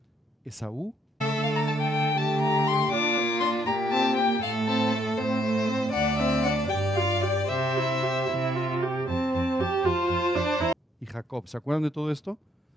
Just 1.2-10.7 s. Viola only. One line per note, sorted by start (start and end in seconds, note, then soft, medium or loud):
1.20 2.17 A3 soft
2.17 2.90 A3 soft
2.92 3.19 D4 soft
3.17 3.43 A#3 soft
3.41 3.66 D4 soft
3.67 3.94 A#3 soft
3.93 4.19 C4 soft
4.17 4.42 A#3 soft
4.42 4.70 A3 soft
4.68 4.95 C4 soft
4.94 5.20 A3 soft
5.18 5.43 C4 soft
5.43 5.69 A3 soft
5.68 5.93 C4 soft
5.94 6.21 D4 soft
6.20 6.47 C4 soft
6.45 6.70 D4 soft
6.70 6.98 G4 soft
6.97 7.24 F4 soft
7.23 7.49 G4 soft
7.49 7.78 G4 soft
7.77 8.04 E4 soft
8.03 8.29 G4 soft
8.30 8.57 E4 soft
8.55 8.84 F4 soft
8.82 9.08 G4 soft
9.09 9.62 C4 soft
9.60 9.87 G4 soft
9.85 10.37 F4 soft
10.35 10.62 D4 soft
10.60 10.73 E4 soft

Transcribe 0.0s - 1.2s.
Esaú